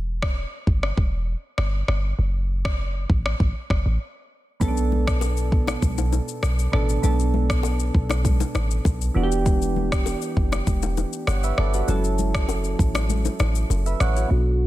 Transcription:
Already playing: E1
0.22 kick, cross-stick
0.67 G1, kick
0.83 cross-stick
0.97 E1, kick
1.58 G1, cross-stick
1.88 G1, cross-stick
2.19 F#1
2.65 kick, cross-stick
3.10 A1, kick
3.26 cross-stick
3.40 A1, kick
3.70 F#1, kick, cross-stick
3.86 A1
4.60 B1 B2 B3 C#4 A4, kick, low conga, shaker
4.68 D4
4.77 shaker
4.92 low conga
5.07 kick, cross-stick, shaker
5.21 high bongo, shaker
5.37 shaker
5.52 A1, kick
5.67 cross-stick, low bongo, shaker
5.82 B1, kick, low conga, shaker
5.98 low bongo, shaker
6.12 low bongo, shaker
6.28 shaker
6.43 B1, cross-stick, high bongo, shaker
6.59 shaker
6.72 A1 B2 B3 D4 A4, cross-stick
6.89 shaker
7.02 B1 B2 B3 D4 A4, low conga, shaker
7.19 shaker
7.34 low conga
7.50 kick, cross-stick, shaker
7.63 high bongo, shaker
7.80 shaker
7.95 B1, kick
8.10 cross-stick, low bongo, shaker
8.24 kick, low conga, shaker
8.40 low bongo, shaker
8.55 A1, cross-stick, low bongo, shaker
8.71 shaker
8.85 B1, kick, high bongo, shaker
9.01 shaker
9.14 E1 E3 B3 D4 F#4
9.23 G4
9.32 shaker
9.46 kick, low conga, shaker
9.62 shaker
9.76 low conga
9.92 kick, cross-stick, shaker
10.06 high bongo, shaker
10.22 shaker
10.37 F#1, kick
10.52 cross-stick, low bongo, shaker
10.67 E1, kick, low conga, shaker
10.82 low bongo, shaker
10.97 low bongo, shaker
11.13 shaker
11.27 G1 C#5 F#5, cross-stick, high bongo, shaker
11.43 B4 E5, shaker
11.58 G1 A4 D5, cross-stick
11.74 F#4 B4, shaker
11.88 F#1 F#3 C#4 E4 A4, low conga, shaker
12.04 shaker
12.18 low conga, shaker
12.35 kick, cross-stick, shaker
12.49 high bongo, shaker
12.64 shaker
12.79 A1, kick, shaker
12.95 cross-stick, low bongo, shaker
13.09 low conga, shaker
13.25 low bongo, shaker
13.39 A1, cross-stick, low bongo, shaker
13.55 shaker
13.70 F#1, high bongo, shaker
13.86 B4 E5, shaker
14.00 A1 C#5 F#5, cross-stick, shaker
14.16 F#4 C#5, shaker
14.28 B1 B2 B3 D4 F#4
14.33 A4

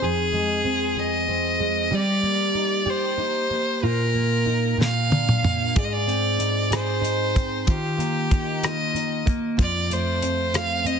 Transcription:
Already playing: D#4
0.01 F2 G#4
0.33 G#3
0.64 C4
0.96 G#4 D#5
1.28 C4
1.60 G#3
1.91 G3 G4
1.95 D5
2.23 A#3
2.54 D#4
2.86 G4
2.90 C5
3.17 D#4
3.50 A#3
3.82 A#2 F4 A#4
4.14 A#3
4.46 D#4
4.77 A#2, snare
4.82 F5
5.10 D4, high tom
5.29 mid tom
5.42 A#3, mid tom
5.75 G#2 G#4 D5, kick, closed hi-hat
5.85 D#5
5.93 D5
6.07 C4, closed hi-hat
6.38 D#4, closed hi-hat
6.71 G#4, cross-stick, closed hi-hat
6.75 C5
7.01 D#4, closed hi-hat
7.35 C4, kick, closed hi-hat
7.66 D#3 F4 G4, kick, closed hi-hat
7.98 A#3, closed hi-hat
8.31 D#4, kick, closed hi-hat
8.63 F4 D#5, cross-stick, closed hi-hat
8.94 D#4, closed hi-hat
9.26 A#3, kick, closed hi-hat
9.57 F2 F4, kick, closed hi-hat
9.63 D5
9.90 A3 C5, closed hi-hat
10.22 C4, closed hi-hat
10.54 F4 F5, cross-stick, closed hi-hat
10.85 C4 D#5, closed hi-hat

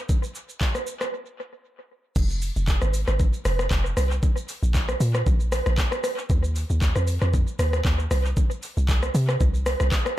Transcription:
0.09 kick, shaker
0.24 shaker
0.35 shaker
0.49 shaker
0.61 kick, clap, shaker
0.75 cross-stick, shaker
0.87 shaker
1.01 cross-stick, shaker
2.16 F1, kick, crash, shaker
2.30 shaker
2.42 open hi-hat, shaker
2.56 F1, shaker
2.68 kick, clap, shaker
2.82 G#1, cross-stick, shaker
2.94 open hi-hat, shaker
3.08 G#1, cross-stick, shaker
3.20 kick, shaker
3.34 shaker
3.45 F1, cross-stick, open hi-hat, shaker
3.59 cross-stick, shaker
3.71 F1, kick, clap, shaker
3.86 shaker
3.97 C2, cross-stick, open hi-hat, shaker
4.11 shaker
4.23 kick, shaker
4.37 shaker
4.49 open hi-hat, shaker
4.63 A#1, shaker
4.75 kick, clap, shaker
4.89 cross-stick, shaker
5.00 A#2, open hi-hat, shaker
5.15 cross-stick, shaker
5.27 A#1, kick, shaker
5.41 shaker
5.52 cross-stick, open hi-hat, shaker
5.66 A#1, cross-stick, shaker
5.78 kick, clap, shaker
5.92 cross-stick, shaker
6.04 cross-stick, open hi-hat, shaker
6.18 shaker
6.30 D#2, kick, shaker
6.44 shaker
6.56 open hi-hat, shaker
6.70 D#2, shaker
6.82 kick, clap, shaker
6.96 F2, cross-stick, shaker
7.07 open hi-hat, shaker
7.22 F2, cross-stick, shaker
7.34 kick, shaker
7.48 shaker
7.59 D#2, cross-stick, open hi-hat, shaker
7.73 cross-stick, shaker
7.85 D#2, kick, clap, shaker
8.00 shaker
8.11 C2, cross-stick, open hi-hat, shaker
8.25 shaker
8.37 kick, shaker
8.51 shaker
8.63 open hi-hat, shaker
8.77 C2, shaker
8.89 kick, clap, shaker
9.03 cross-stick, shaker
9.15 C3, open hi-hat, shaker
9.29 cross-stick, shaker
9.41 C2, kick, shaker
9.55 shaker
9.66 cross-stick, open hi-hat, shaker
9.80 C2, cross-stick, shaker
9.92 kick, clap, shaker
10.06 cross-stick, shaker

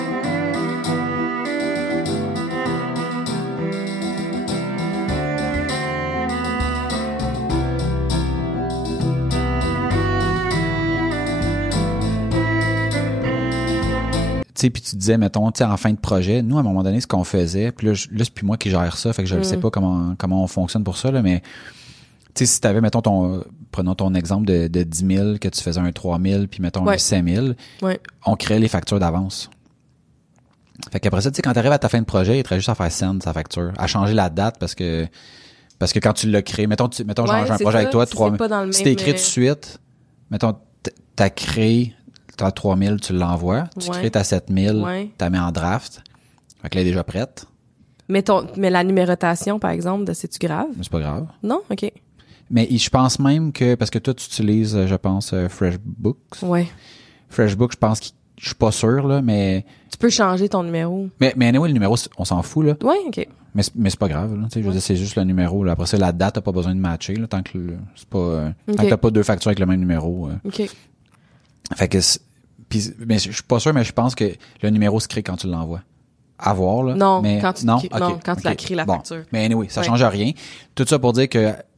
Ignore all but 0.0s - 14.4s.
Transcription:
Already playing: C4
0.07 G3 B3 E4
0.23 G2 D3 E3 G3 B3 D4 E4, tambourine
0.53 E3 G3 B3 E4, tambourine
0.69 tambourine
0.84 G2 D3 E3 G3 B3 E4, tambourine
1.14 E3 G3 B3 E4
1.45 D4, tambourine
1.59 E3 G3 B3 E4, tambourine
1.74 E3 G3 B3 E4, tambourine
1.89 E3 G3 B3 E4, tambourine
2.04 G2 D3 E3 G3 A3 B3 E4, tambourine
2.34 E3 G3 B3 E4, tambourine
2.49 G3 B3 C4 E4, tambourine
2.64 C3 E3 G3 B3 E4, tambourine
2.95 E3 G3 B3 E4, tambourine
3.11 tambourine
3.26 C3 E3 G3 A3 B3 E4, tambourine
3.56 E3 G3 B3 E4
3.72 tambourine
3.87 tambourine
4.01 G3 B3 E4, tambourine
4.16 E3 G3 B3 E4, tambourine
4.32 G3 B3 E4, tambourine
4.47 C3 E3 G3 B3 E4, tambourine
4.77 E3 G3 B3 E4, tambourine
4.92 G3 B3 E4, tambourine
5.07 D2 D3 A3 C4 D4 F#4, tambourine
5.37 D3 A3 C4 F#4, tambourine
5.54 E2, tambourine
5.68 D3 A3 C4 F#4, tambourine
6.13 A3 C4 F#4
6.29 B3, tambourine
6.44 A3 C4 F#4, tambourine
6.58 D2 D3 A3 F#4, tambourine
6.75 tambourine
6.89 D3 A3 C4 F#4, tambourine
7.19 B1 D3 A3 C4 F#4, tambourine
7.34 A3 C4 F#4, tambourine
7.49 C2 C3 E3 G3 B3 E4, tambourine
7.79 E3 G3 B3 E4, tambourine
8.09 C3 E3 G3 B3 E4, tambourine
8.39 B1
8.54 G3 B3 E4
8.70 tambourine
8.84 G3 B3 E4, tambourine
9.00 C2 E3 G3 B3 E4, tambourine
9.30 C3 E3 G3 B3 E4, tambourine
9.60 F#1 E3 G3 B3 E4, tambourine
9.74 G3 B3 E4
9.90 G1 G2 D3 E3 G3 B3 E4 F#4, tambourine
10.19 E3 G3 B3 E4, tambourine
10.35 A1, tambourine
10.50 G2 D3 E3 G3 B3 E4, tambourine
10.95 E3 G3 B3 E4
11.11 D4, tambourine
11.25 E3 G3 B3 E4, tambourine
11.40 G1 E3 G3 B3 E4, tambourine
11.71 G2 D3 E3 G3 A3 B3 E4, tambourine
12.01 A1 E3 A3 C4 E4, tambourine
12.15 A3 C4 E4
12.31 A1 A2 E3 A3 C4 E4, tambourine
12.61 E3 A3 C4 E4, tambourine
12.77 tambourine
12.91 A2 E3 A3 C4 D4 E4, tambourine
13.22 B1 C4
13.36 A3 C4 E4
13.52 tambourine
13.66 A3 C4 E4, tambourine
13.81 A1 E3 A3 C4 E4, tambourine
14.11 A2 E3 A3 C4 E4, tambourine

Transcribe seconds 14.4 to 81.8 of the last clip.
sais, puis tu disais, mettons, tu en fin de projet, nous, à un moment donné, ce qu'on faisait, puis là, là c'est plus moi qui gère ça, fait que je ne Mm. sais pas comment comment on fonctionne pour ça, là, mais tu sais, si t'avais, mettons, ton, prenons ton exemple de, de 10 000, que tu faisais un 3 000, puis mettons Ouais. un 5 000, ouais on créait les factures d'avance. Fait qu'après ça, tu sais, quand t'arrives à ta fin de projet, il te reste juste à faire send sa facture, à changer la date parce que parce que quand tu l'as créé, mettons, tu, mettons, Ouais, j'ai un projet ça, avec toi, si 3 c'est pas dans le si même, t'es écrit euh, tout de suite, mettons, t'as créé ta 3000, tu l'envoies, tu Ouais. crées ta 7000, Ouais. t'as mets en draft. Fait que là, elle est déjà prête, mais ton mais la numérotation par exemple de c'est tu grave? Mais c'est pas grave. non? Ok Mais je pense même que, parce que toi, tu utilises, euh, je pense, euh, FreshBooks. ouais FreshBooks, je pense que je suis pas sûr, là, mais, tu peux changer ton numéro mais, mais anyway, le numéro, on s'en fout, là. ouais ok Mais, c'est- mais c'est pas grave, là. Tu sais, je veux dire, c'est juste le numéro, là. Après ça, la date, t'as pas besoin de matcher, là, tant que c'est pas, euh, tant que t'as pas deux factures avec le même numéro. ok Fait que, puis, mais je suis pas sûr, mais je pense que le numéro se crée quand tu l'envoies. À voir, là. Non, mais, quand tu non, crées- Ok, non, quand tu la crées, la Bon. facture. Mais anyway, ça Ouais. change rien. Tout ça pour dire que